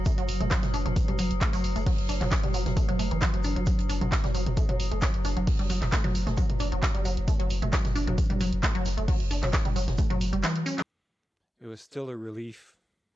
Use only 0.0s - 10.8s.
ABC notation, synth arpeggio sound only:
X:1
M:4/4
L:1/16
Q:1/4=133
K:F#phr
V:1 name="Synth arpeggio sound" clef=bass
A, F, z A, F, z D F, z G, F, z A, F, z A, | F, z D F, z G, F, z A, F, A, E, F, F, D F, | F, z D F, z G, F, z A, F, z A, F, z D F, | z G, F, z A, F, z A, F, z D F, z G, F, z |
A, F, z A, F, z D F, z G, F, z A, F, z A, | F, z D F, z G, F, z A, F, z G, E, z C F, |]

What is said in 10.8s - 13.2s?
It was still a relief,